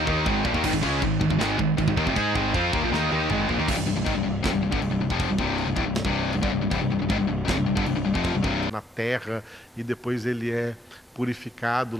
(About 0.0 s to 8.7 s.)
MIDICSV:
0, 0, Header, 1, 4, 480
1, 0, Start_track
1, 0, Tempo, 380711
1, 798, Time_signature, 4, 2, 24, 8
1, 10965, End_track
2, 0, Start_track
2, 0, Title_t, "Distorted electric guitar"
2, 0, Program_c, 0, 30
2, 62, Note_on_c, 0, 51, 87
2, 75, Note_on_c, 0, 58, 91
2, 77, Note_on_c, 0, 63, 100
2, 303, Note_off_c, 0, 51, 0
2, 309, Note_off_c, 0, 58, 0
2, 311, Note_off_c, 0, 63, 0
2, 313, Note_on_c, 0, 44, 96
2, 327, Note_on_c, 0, 51, 95
2, 328, Note_on_c, 0, 56, 112
2, 548, Note_off_c, 0, 44, 0
2, 553, Note_on_c, 0, 46, 90
2, 555, Note_off_c, 0, 51, 0
2, 556, Note_off_c, 0, 56, 0
2, 563, Note_on_c, 0, 53, 98
2, 668, Note_off_c, 0, 46, 0
2, 673, Note_off_c, 0, 53, 0
2, 681, Note_on_c, 0, 51, 91
2, 695, Note_on_c, 0, 58, 109
2, 792, Note_off_c, 0, 51, 0
2, 799, Note_off_c, 0, 58, 0
2, 799, Note_on_c, 0, 44, 89
2, 809, Note_on_c, 0, 51, 101
2, 911, Note_off_c, 0, 44, 0
2, 916, Note_off_c, 0, 51, 0
2, 926, Note_on_c, 0, 44, 48
2, 930, Note_on_c, 0, 51, 69
2, 1033, Note_off_c, 0, 51, 0
2, 1038, Note_on_c, 0, 49, 93
2, 1042, Note_off_c, 0, 44, 0
2, 1046, Note_on_c, 0, 56, 86
2, 1059, Note_on_c, 0, 61, 93
2, 1271, Note_off_c, 0, 49, 0
2, 1275, Note_off_c, 0, 56, 0
2, 1281, Note_off_c, 0, 61, 0
2, 1296, Note_on_c, 0, 51, 64
2, 1300, Note_on_c, 0, 44, 59
2, 1479, Note_off_c, 0, 51, 0
2, 1481, Note_off_c, 0, 44, 0
2, 1507, Note_on_c, 0, 44, 63
2, 1514, Note_on_c, 0, 51, 71
2, 1632, Note_off_c, 0, 44, 0
2, 1636, Note_off_c, 0, 51, 0
2, 1651, Note_on_c, 0, 44, 60
2, 1659, Note_on_c, 0, 51, 70
2, 1735, Note_off_c, 0, 44, 0
2, 1737, Note_off_c, 0, 51, 0
2, 1750, Note_on_c, 0, 44, 91
2, 1752, Note_on_c, 0, 51, 99
2, 1753, Note_on_c, 0, 56, 93
2, 1975, Note_off_c, 0, 44, 0
2, 1979, Note_off_c, 0, 51, 0
2, 1988, Note_off_c, 0, 56, 0
2, 1991, Note_on_c, 0, 44, 63
2, 1994, Note_on_c, 0, 51, 73
2, 2185, Note_off_c, 0, 44, 0
2, 2187, Note_off_c, 0, 51, 0
2, 2234, Note_on_c, 0, 44, 70
2, 2245, Note_on_c, 0, 51, 76
2, 2350, Note_off_c, 0, 44, 0
2, 2350, Note_off_c, 0, 51, 0
2, 2365, Note_on_c, 0, 44, 54
2, 2365, Note_on_c, 0, 51, 71
2, 2472, Note_off_c, 0, 51, 0
2, 2481, Note_off_c, 0, 44, 0
2, 2487, Note_on_c, 0, 51, 86
2, 2492, Note_on_c, 0, 58, 108
2, 2594, Note_off_c, 0, 51, 0
2, 2597, Note_off_c, 0, 58, 0
2, 2598, Note_on_c, 0, 41, 94
2, 2608, Note_on_c, 0, 48, 119
2, 2710, Note_off_c, 0, 41, 0
2, 2715, Note_off_c, 0, 48, 0
2, 2719, Note_on_c, 0, 56, 108
2, 2730, Note_on_c, 0, 63, 96
2, 2734, Note_on_c, 0, 68, 110
2, 2950, Note_off_c, 0, 56, 0
2, 2956, Note_off_c, 0, 63, 0
2, 2958, Note_off_c, 0, 68, 0
2, 2961, Note_on_c, 0, 44, 86
2, 2968, Note_on_c, 0, 51, 88
2, 2975, Note_on_c, 0, 56, 93
2, 3191, Note_off_c, 0, 44, 0
2, 3194, Note_off_c, 0, 51, 0
2, 3194, Note_off_c, 0, 56, 0
2, 3199, Note_on_c, 0, 53, 89
2, 3202, Note_on_c, 0, 60, 89
2, 3213, Note_on_c, 0, 65, 94
2, 3430, Note_off_c, 0, 53, 0
2, 3430, Note_on_c, 0, 51, 82
2, 3432, Note_off_c, 0, 60, 0
2, 3437, Note_off_c, 0, 65, 0
2, 3444, Note_on_c, 0, 58, 103
2, 3545, Note_off_c, 0, 51, 0
2, 3553, Note_off_c, 0, 58, 0
2, 3553, Note_on_c, 0, 46, 82
2, 3563, Note_on_c, 0, 53, 90
2, 3667, Note_off_c, 0, 46, 0
2, 3672, Note_off_c, 0, 53, 0
2, 3682, Note_on_c, 0, 51, 79
2, 3693, Note_on_c, 0, 58, 95
2, 3696, Note_on_c, 0, 63, 89
2, 3911, Note_off_c, 0, 51, 0
2, 3917, Note_off_c, 0, 58, 0
2, 3918, Note_off_c, 0, 63, 0
2, 3925, Note_on_c, 0, 51, 93
2, 3931, Note_on_c, 0, 58, 104
2, 3937, Note_on_c, 0, 63, 91
2, 4146, Note_off_c, 0, 51, 0
2, 4156, Note_off_c, 0, 58, 0
2, 4159, Note_off_c, 0, 63, 0
2, 4161, Note_on_c, 0, 51, 100
2, 4162, Note_on_c, 0, 44, 88
2, 4171, Note_on_c, 0, 56, 115
2, 4390, Note_off_c, 0, 44, 0
2, 4390, Note_off_c, 0, 51, 0
2, 4395, Note_off_c, 0, 56, 0
2, 4395, Note_on_c, 0, 46, 84
2, 4402, Note_on_c, 0, 53, 89
2, 4507, Note_off_c, 0, 46, 0
2, 4511, Note_off_c, 0, 53, 0
2, 4518, Note_on_c, 0, 51, 95
2, 4531, Note_on_c, 0, 58, 108
2, 4629, Note_off_c, 0, 51, 0
2, 4635, Note_off_c, 0, 58, 0
2, 4636, Note_on_c, 0, 36, 100
2, 4643, Note_on_c, 0, 43, 101
2, 4729, Note_off_c, 0, 36, 0
2, 4744, Note_off_c, 0, 43, 0
2, 4744, Note_on_c, 0, 36, 59
2, 4759, Note_on_c, 0, 43, 68
2, 4853, Note_off_c, 0, 36, 0
2, 4867, Note_off_c, 0, 43, 0
2, 4868, Note_on_c, 0, 36, 56
2, 4883, Note_on_c, 0, 43, 65
2, 4975, Note_off_c, 0, 43, 0
2, 4980, Note_off_c, 0, 36, 0
2, 4990, Note_on_c, 0, 43, 76
2, 4995, Note_on_c, 0, 36, 71
2, 5093, Note_off_c, 0, 36, 0
2, 5095, Note_off_c, 0, 43, 0
2, 5098, Note_on_c, 0, 44, 94
2, 5100, Note_on_c, 0, 51, 101
2, 5219, Note_off_c, 0, 44, 0
2, 5220, Note_off_c, 0, 51, 0
2, 5226, Note_on_c, 0, 36, 60
2, 5230, Note_on_c, 0, 43, 78
2, 5320, Note_off_c, 0, 36, 0
2, 5331, Note_off_c, 0, 43, 0
2, 5336, Note_on_c, 0, 36, 52
2, 5347, Note_on_c, 0, 43, 60
2, 5537, Note_off_c, 0, 36, 0
2, 5542, Note_off_c, 0, 43, 0
2, 5580, Note_on_c, 0, 41, 90
2, 5582, Note_on_c, 0, 48, 105
2, 5700, Note_off_c, 0, 41, 0
2, 5701, Note_off_c, 0, 48, 0
2, 5711, Note_on_c, 0, 36, 67
2, 5724, Note_on_c, 0, 43, 81
2, 5818, Note_off_c, 0, 36, 0
2, 5819, Note_off_c, 0, 43, 0
2, 5833, Note_on_c, 0, 36, 66
2, 5834, Note_on_c, 0, 43, 69
2, 5930, Note_off_c, 0, 43, 0
2, 5940, Note_off_c, 0, 36, 0
2, 5945, Note_on_c, 0, 43, 89
2, 5954, Note_on_c, 0, 50, 89
2, 6062, Note_off_c, 0, 43, 0
2, 6067, Note_off_c, 0, 50, 0
2, 6080, Note_on_c, 0, 36, 60
2, 6085, Note_on_c, 0, 43, 71
2, 6176, Note_off_c, 0, 36, 0
2, 6191, Note_off_c, 0, 43, 0
2, 6192, Note_on_c, 0, 36, 57
2, 6206, Note_on_c, 0, 43, 67
2, 6300, Note_off_c, 0, 36, 0
2, 6304, Note_off_c, 0, 43, 0
2, 6315, Note_on_c, 0, 36, 63
2, 6319, Note_on_c, 0, 43, 65
2, 6435, Note_off_c, 0, 36, 0
2, 6436, Note_off_c, 0, 43, 0
2, 6441, Note_on_c, 0, 41, 107
2, 6446, Note_on_c, 0, 48, 102
2, 6452, Note_on_c, 0, 53, 111
2, 6670, Note_off_c, 0, 41, 0
2, 6673, Note_off_c, 0, 48, 0
2, 6676, Note_off_c, 0, 53, 0
2, 6679, Note_on_c, 0, 36, 53
2, 6680, Note_on_c, 0, 43, 64
2, 6784, Note_off_c, 0, 36, 0
2, 6790, Note_off_c, 0, 43, 0
2, 6799, Note_on_c, 0, 36, 87
2, 6803, Note_on_c, 0, 48, 91
2, 6805, Note_on_c, 0, 43, 87
2, 7132, Note_off_c, 0, 36, 0
2, 7141, Note_off_c, 0, 43, 0
2, 7147, Note_on_c, 0, 36, 61
2, 7151, Note_off_c, 0, 48, 0
2, 7156, Note_on_c, 0, 43, 68
2, 7255, Note_off_c, 0, 36, 0
2, 7260, Note_on_c, 0, 38, 82
2, 7266, Note_off_c, 0, 43, 0
2, 7271, Note_on_c, 0, 45, 107
2, 7373, Note_off_c, 0, 38, 0
2, 7378, Note_on_c, 0, 36, 64
2, 7384, Note_off_c, 0, 45, 0
2, 7389, Note_on_c, 0, 43, 74
2, 7578, Note_off_c, 0, 36, 0
2, 7584, Note_off_c, 0, 43, 0
2, 7640, Note_on_c, 0, 36, 84
2, 7645, Note_on_c, 0, 43, 106
2, 7649, Note_on_c, 0, 48, 102
2, 7990, Note_off_c, 0, 36, 0
2, 7992, Note_off_c, 0, 43, 0
2, 7995, Note_off_c, 0, 48, 0
2, 8005, Note_on_c, 0, 36, 60
2, 8006, Note_on_c, 0, 43, 70
2, 8082, Note_off_c, 0, 43, 0
2, 8093, Note_off_c, 0, 36, 0
2, 8098, Note_on_c, 0, 43, 92
2, 8099, Note_on_c, 0, 50, 101
2, 8219, Note_off_c, 0, 43, 0
2, 8220, Note_off_c, 0, 50, 0
2, 8228, Note_on_c, 0, 36, 60
2, 8234, Note_on_c, 0, 43, 74
2, 8324, Note_off_c, 0, 36, 0
2, 8332, Note_off_c, 0, 43, 0
2, 8339, Note_on_c, 0, 36, 71
2, 8347, Note_on_c, 0, 43, 85
2, 8449, Note_off_c, 0, 36, 0
2, 8464, Note_on_c, 0, 36, 106
2, 8466, Note_off_c, 0, 43, 0
2, 8481, Note_on_c, 0, 43, 119
2, 8582, Note_off_c, 0, 36, 0
2, 8585, Note_off_c, 0, 43, 0
2, 8596, Note_on_c, 0, 36, 56
2, 8600, Note_on_c, 0, 43, 54
2, 8706, Note_off_c, 0, 36, 0
2, 8706, Note_off_c, 0, 43, 0
2, 8721, Note_on_c, 0, 36, 66
2, 8721, Note_on_c, 0, 43, 71
2, 8832, Note_off_c, 0, 43, 0
2, 8835, Note_off_c, 0, 36, 0
2, 8847, Note_on_c, 0, 43, 73
2, 8851, Note_on_c, 0, 36, 74
2, 8951, Note_off_c, 0, 36, 0
2, 8956, Note_on_c, 0, 44, 93
2, 8958, Note_off_c, 0, 43, 0
2, 8963, Note_on_c, 0, 51, 98
2, 9053, Note_off_c, 0, 44, 0
2, 9058, Note_on_c, 0, 36, 72
2, 9059, Note_off_c, 0, 51, 0
2, 9064, Note_on_c, 0, 43, 79
2, 9155, Note_off_c, 0, 36, 0
2, 9160, Note_off_c, 0, 43, 0
2, 9170, Note_on_c, 0, 36, 67
2, 9175, Note_on_c, 0, 43, 71
2, 9375, Note_off_c, 0, 36, 0
2, 9377, Note_off_c, 0, 43, 0
2, 9390, Note_on_c, 0, 41, 96
2, 9409, Note_on_c, 0, 48, 103
2, 9526, Note_off_c, 0, 41, 0
2, 9535, Note_off_c, 0, 48, 0
2, 9536, Note_on_c, 0, 36, 66
2, 9540, Note_on_c, 0, 43, 71
2, 9645, Note_off_c, 0, 43, 0
2, 9646, Note_off_c, 0, 36, 0
2, 9660, Note_on_c, 0, 43, 76
2, 9661, Note_on_c, 0, 36, 59
2, 9762, Note_off_c, 0, 43, 0
2, 9772, Note_off_c, 0, 36, 0
2, 9777, Note_on_c, 0, 43, 100
2, 9788, Note_on_c, 0, 50, 102
2, 9899, Note_off_c, 0, 43, 0
2, 9905, Note_off_c, 0, 50, 0
2, 9914, Note_on_c, 0, 36, 74
2, 9923, Note_on_c, 0, 43, 70
2, 10015, Note_off_c, 0, 36, 0
2, 10025, Note_off_c, 0, 43, 0
2, 10030, Note_on_c, 0, 36, 59
2, 10040, Note_on_c, 0, 43, 65
2, 10131, Note_off_c, 0, 36, 0
2, 10144, Note_off_c, 0, 43, 0
2, 10146, Note_on_c, 0, 36, 58
2, 10159, Note_on_c, 0, 43, 77
2, 10253, Note_off_c, 0, 36, 0
2, 10258, Note_on_c, 0, 41, 92
2, 10266, Note_off_c, 0, 43, 0
2, 10271, Note_on_c, 0, 48, 97
2, 10278, Note_on_c, 0, 53, 109
2, 10498, Note_off_c, 0, 41, 0
2, 10503, Note_on_c, 0, 36, 64
2, 10507, Note_off_c, 0, 48, 0
2, 10510, Note_off_c, 0, 53, 0
2, 10512, Note_on_c, 0, 43, 68
2, 10607, Note_off_c, 0, 36, 0
2, 10618, Note_off_c, 0, 43, 0
2, 10622, Note_on_c, 0, 36, 91
2, 10633, Note_on_c, 0, 43, 92
2, 10637, Note_on_c, 0, 48, 85
2, 10965, Note_off_c, 0, 36, 0
2, 10965, Note_off_c, 0, 43, 0
2, 10965, Note_off_c, 0, 48, 0
2, 10965, End_track
3, 0, Start_track
3, 0, Title_t, "Picked electric bass"
3, 0, Program_c, 1, 34
3, 91, Note_on_c, 1, 39, 99
3, 308, Note_off_c, 1, 39, 0
3, 330, Note_on_c, 1, 32, 92
3, 548, Note_off_c, 1, 32, 0
3, 567, Note_on_c, 1, 34, 88
3, 674, Note_off_c, 1, 34, 0
3, 691, Note_on_c, 1, 39, 94
3, 797, Note_off_c, 1, 39, 0
3, 805, Note_on_c, 1, 32, 96
3, 913, Note_off_c, 1, 32, 0
3, 921, Note_on_c, 1, 32, 94
3, 1031, Note_off_c, 1, 32, 0
3, 1046, Note_on_c, 1, 37, 96
3, 1265, Note_off_c, 1, 37, 0
3, 1290, Note_on_c, 1, 32, 94
3, 1507, Note_off_c, 1, 32, 0
3, 1523, Note_on_c, 1, 32, 90
3, 1632, Note_off_c, 1, 32, 0
3, 1643, Note_on_c, 1, 32, 76
3, 1748, Note_off_c, 1, 32, 0
3, 1755, Note_on_c, 1, 32, 91
3, 1979, Note_off_c, 1, 32, 0
3, 2003, Note_on_c, 1, 32, 78
3, 2223, Note_off_c, 1, 32, 0
3, 2252, Note_on_c, 1, 32, 79
3, 2356, Note_off_c, 1, 32, 0
3, 2361, Note_on_c, 1, 32, 88
3, 2470, Note_off_c, 1, 32, 0
3, 2485, Note_on_c, 1, 39, 102
3, 2592, Note_off_c, 1, 39, 0
3, 2609, Note_on_c, 1, 29, 99
3, 2714, Note_off_c, 1, 29, 0
3, 2732, Note_on_c, 1, 44, 98
3, 2947, Note_off_c, 1, 44, 0
3, 2963, Note_on_c, 1, 32, 80
3, 3183, Note_off_c, 1, 32, 0
3, 3202, Note_on_c, 1, 41, 101
3, 3422, Note_off_c, 1, 41, 0
3, 3448, Note_on_c, 1, 39, 101
3, 3553, Note_off_c, 1, 39, 0
3, 3572, Note_on_c, 1, 34, 89
3, 3672, Note_off_c, 1, 34, 0
3, 3680, Note_on_c, 1, 39, 98
3, 3901, Note_off_c, 1, 39, 0
3, 3931, Note_on_c, 1, 39, 97
3, 4147, Note_off_c, 1, 39, 0
3, 4173, Note_on_c, 1, 32, 95
3, 4388, Note_off_c, 1, 32, 0
3, 4401, Note_on_c, 1, 34, 81
3, 4510, Note_off_c, 1, 34, 0
3, 4523, Note_on_c, 1, 39, 91
3, 4631, Note_off_c, 1, 39, 0
3, 4639, Note_on_c, 1, 24, 89
3, 4749, Note_off_c, 1, 24, 0
3, 4766, Note_on_c, 1, 24, 81
3, 4872, Note_off_c, 1, 24, 0
3, 4896, Note_on_c, 1, 24, 68
3, 4997, Note_off_c, 1, 24, 0
3, 5013, Note_on_c, 1, 24, 71
3, 5116, Note_off_c, 1, 24, 0
3, 5125, Note_on_c, 1, 32, 99
3, 5231, Note_off_c, 1, 32, 0
3, 5250, Note_on_c, 1, 24, 83
3, 5354, Note_off_c, 1, 24, 0
3, 5368, Note_on_c, 1, 24, 81
3, 5585, Note_off_c, 1, 24, 0
3, 5598, Note_on_c, 1, 29, 93
3, 5708, Note_off_c, 1, 29, 0
3, 5713, Note_on_c, 1, 24, 78
3, 5825, Note_off_c, 1, 24, 0
3, 5853, Note_on_c, 1, 24, 77
3, 5949, Note_off_c, 1, 24, 0
3, 5957, Note_on_c, 1, 31, 93
3, 6067, Note_off_c, 1, 31, 0
3, 6078, Note_on_c, 1, 24, 81
3, 6188, Note_off_c, 1, 24, 0
3, 6193, Note_on_c, 1, 24, 77
3, 6305, Note_off_c, 1, 24, 0
3, 6319, Note_on_c, 1, 24, 74
3, 6424, Note_off_c, 1, 24, 0
3, 6431, Note_on_c, 1, 29, 95
3, 6656, Note_off_c, 1, 29, 0
3, 6680, Note_on_c, 1, 24, 84
3, 6783, Note_off_c, 1, 24, 0
3, 6790, Note_on_c, 1, 24, 88
3, 7127, Note_off_c, 1, 24, 0
3, 7154, Note_on_c, 1, 24, 79
3, 7262, Note_off_c, 1, 24, 0
3, 7269, Note_on_c, 1, 26, 107
3, 7376, Note_off_c, 1, 26, 0
3, 7383, Note_on_c, 1, 24, 73
3, 7612, Note_off_c, 1, 24, 0
3, 7623, Note_on_c, 1, 24, 91
3, 7963, Note_off_c, 1, 24, 0
3, 7994, Note_on_c, 1, 24, 83
3, 8099, Note_off_c, 1, 24, 0
3, 8106, Note_on_c, 1, 31, 89
3, 8217, Note_off_c, 1, 31, 0
3, 8224, Note_on_c, 1, 24, 83
3, 8340, Note_off_c, 1, 24, 0
3, 8351, Note_on_c, 1, 24, 86
3, 8459, Note_off_c, 1, 24, 0
3, 8467, Note_on_c, 1, 24, 95
3, 8582, Note_off_c, 1, 24, 0
3, 8593, Note_on_c, 1, 24, 87
3, 8705, Note_off_c, 1, 24, 0
3, 8723, Note_on_c, 1, 24, 68
3, 8831, Note_off_c, 1, 24, 0
3, 8850, Note_on_c, 1, 24, 69
3, 8938, Note_off_c, 1, 24, 0
3, 8946, Note_on_c, 1, 32, 110
3, 9062, Note_off_c, 1, 32, 0
3, 9089, Note_on_c, 1, 24, 82
3, 9194, Note_off_c, 1, 24, 0
3, 9210, Note_on_c, 1, 24, 87
3, 9427, Note_off_c, 1, 24, 0
3, 9438, Note_on_c, 1, 29, 99
3, 9548, Note_off_c, 1, 29, 0
3, 9579, Note_on_c, 1, 24, 78
3, 9680, Note_off_c, 1, 24, 0
3, 9695, Note_on_c, 1, 24, 75
3, 9782, Note_off_c, 1, 24, 0
3, 9790, Note_on_c, 1, 31, 86
3, 9904, Note_off_c, 1, 31, 0
3, 9937, Note_on_c, 1, 24, 76
3, 10039, Note_off_c, 1, 24, 0
3, 10052, Note_on_c, 1, 24, 83
3, 10156, Note_off_c, 1, 24, 0
3, 10167, Note_on_c, 1, 24, 78
3, 10268, Note_off_c, 1, 24, 0
3, 10276, Note_on_c, 1, 29, 96
3, 10499, Note_off_c, 1, 29, 0
3, 10520, Note_on_c, 1, 24, 83
3, 10630, Note_off_c, 1, 24, 0
3, 10647, Note_on_c, 1, 24, 89
3, 10965, Note_off_c, 1, 24, 0
3, 10965, End_track
4, 0, Start_track
4, 0, Title_t, "Drums"
4, 91, Note_on_c, 9, 36, 106
4, 217, Note_off_c, 9, 36, 0
4, 330, Note_on_c, 9, 36, 122
4, 330, Note_on_c, 9, 52, 59
4, 456, Note_off_c, 9, 36, 0
4, 456, Note_off_c, 9, 52, 0
4, 565, Note_on_c, 9, 36, 99
4, 685, Note_off_c, 9, 36, 0
4, 685, Note_on_c, 9, 36, 83
4, 804, Note_on_c, 9, 49, 111
4, 804, Note_on_c, 9, 52, 64
4, 806, Note_off_c, 9, 36, 0
4, 806, Note_on_c, 9, 36, 104
4, 925, Note_off_c, 9, 36, 0
4, 925, Note_on_c, 9, 36, 80
4, 930, Note_off_c, 9, 49, 0
4, 930, Note_off_c, 9, 52, 0
4, 1045, Note_off_c, 9, 36, 0
4, 1045, Note_on_c, 9, 36, 94
4, 1171, Note_off_c, 9, 36, 0
4, 1287, Note_on_c, 9, 36, 93
4, 1291, Note_on_c, 9, 52, 56
4, 1413, Note_off_c, 9, 36, 0
4, 1417, Note_off_c, 9, 52, 0
4, 1526, Note_on_c, 9, 36, 97
4, 1644, Note_off_c, 9, 36, 0
4, 1644, Note_on_c, 9, 36, 91
4, 1767, Note_on_c, 9, 52, 62
4, 1770, Note_off_c, 9, 36, 0
4, 1781, Note_on_c, 9, 38, 102
4, 1893, Note_off_c, 9, 52, 0
4, 1907, Note_off_c, 9, 38, 0
4, 2007, Note_on_c, 9, 36, 88
4, 2133, Note_off_c, 9, 36, 0
4, 2249, Note_on_c, 9, 36, 98
4, 2254, Note_on_c, 9, 52, 72
4, 2366, Note_off_c, 9, 36, 0
4, 2366, Note_on_c, 9, 36, 89
4, 2380, Note_off_c, 9, 52, 0
4, 2489, Note_off_c, 9, 36, 0
4, 2489, Note_on_c, 9, 36, 74
4, 2608, Note_off_c, 9, 36, 0
4, 2608, Note_on_c, 9, 36, 92
4, 2728, Note_off_c, 9, 36, 0
4, 2728, Note_on_c, 9, 36, 104
4, 2734, Note_on_c, 9, 52, 68
4, 2854, Note_off_c, 9, 36, 0
4, 2860, Note_off_c, 9, 52, 0
4, 2969, Note_on_c, 9, 36, 106
4, 3095, Note_off_c, 9, 36, 0
4, 3208, Note_on_c, 9, 36, 99
4, 3219, Note_on_c, 9, 52, 62
4, 3334, Note_off_c, 9, 36, 0
4, 3345, Note_off_c, 9, 52, 0
4, 3446, Note_on_c, 9, 36, 113
4, 3572, Note_off_c, 9, 36, 0
4, 3708, Note_on_c, 9, 38, 65
4, 3834, Note_off_c, 9, 38, 0
4, 3937, Note_on_c, 9, 48, 70
4, 4063, Note_off_c, 9, 48, 0
4, 4158, Note_on_c, 9, 45, 104
4, 4284, Note_off_c, 9, 45, 0
4, 4401, Note_on_c, 9, 43, 84
4, 4527, Note_off_c, 9, 43, 0
4, 4644, Note_on_c, 9, 36, 104
4, 4646, Note_on_c, 9, 49, 127
4, 4646, Note_on_c, 9, 57, 68
4, 4770, Note_off_c, 9, 36, 0
4, 4773, Note_off_c, 9, 49, 0
4, 4773, Note_off_c, 9, 57, 0
4, 5124, Note_on_c, 9, 36, 97
4, 5137, Note_on_c, 9, 57, 60
4, 5250, Note_off_c, 9, 36, 0
4, 5263, Note_off_c, 9, 57, 0
4, 5599, Note_on_c, 9, 36, 97
4, 5603, Note_on_c, 9, 57, 64
4, 5617, Note_on_c, 9, 38, 106
4, 5726, Note_off_c, 9, 36, 0
4, 5730, Note_off_c, 9, 57, 0
4, 5743, Note_off_c, 9, 38, 0
4, 5956, Note_on_c, 9, 36, 105
4, 6075, Note_on_c, 9, 57, 65
4, 6082, Note_off_c, 9, 36, 0
4, 6201, Note_off_c, 9, 57, 0
4, 6433, Note_on_c, 9, 36, 97
4, 6553, Note_off_c, 9, 36, 0
4, 6553, Note_on_c, 9, 36, 111
4, 6554, Note_on_c, 9, 57, 61
4, 6679, Note_off_c, 9, 36, 0
4, 6680, Note_off_c, 9, 57, 0
4, 6789, Note_on_c, 9, 36, 104
4, 6915, Note_off_c, 9, 36, 0
4, 7036, Note_on_c, 9, 57, 62
4, 7162, Note_off_c, 9, 57, 0
4, 7269, Note_on_c, 9, 36, 111
4, 7395, Note_off_c, 9, 36, 0
4, 7500, Note_on_c, 9, 57, 54
4, 7514, Note_on_c, 9, 38, 108
4, 7624, Note_on_c, 9, 36, 115
4, 7627, Note_off_c, 9, 57, 0
4, 7640, Note_off_c, 9, 38, 0
4, 7750, Note_off_c, 9, 36, 0
4, 7977, Note_on_c, 9, 57, 60
4, 8103, Note_off_c, 9, 57, 0
4, 8106, Note_on_c, 9, 36, 113
4, 8232, Note_off_c, 9, 36, 0
4, 8465, Note_on_c, 9, 36, 109
4, 8473, Note_on_c, 9, 57, 62
4, 8591, Note_off_c, 9, 36, 0
4, 8599, Note_off_c, 9, 57, 0
4, 8950, Note_on_c, 9, 36, 104
4, 8953, Note_on_c, 9, 57, 60
4, 9076, Note_off_c, 9, 36, 0
4, 9079, Note_off_c, 9, 57, 0
4, 9432, Note_on_c, 9, 57, 63
4, 9433, Note_on_c, 9, 36, 92
4, 9446, Note_on_c, 9, 38, 102
4, 9558, Note_off_c, 9, 57, 0
4, 9559, Note_off_c, 9, 36, 0
4, 9572, Note_off_c, 9, 38, 0
4, 9796, Note_on_c, 9, 36, 109
4, 9913, Note_on_c, 9, 57, 75
4, 9922, Note_off_c, 9, 36, 0
4, 10039, Note_off_c, 9, 57, 0
4, 10278, Note_on_c, 9, 36, 107
4, 10388, Note_on_c, 9, 57, 69
4, 10399, Note_off_c, 9, 36, 0
4, 10399, Note_on_c, 9, 36, 99
4, 10514, Note_off_c, 9, 57, 0
4, 10525, Note_off_c, 9, 36, 0
4, 10643, Note_on_c, 9, 36, 104
4, 10769, Note_off_c, 9, 36, 0
4, 10876, Note_on_c, 9, 57, 55
4, 10965, Note_off_c, 9, 57, 0
4, 10965, End_track
0, 0, End_of_file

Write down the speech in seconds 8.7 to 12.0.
na terra e depois ele é purificado,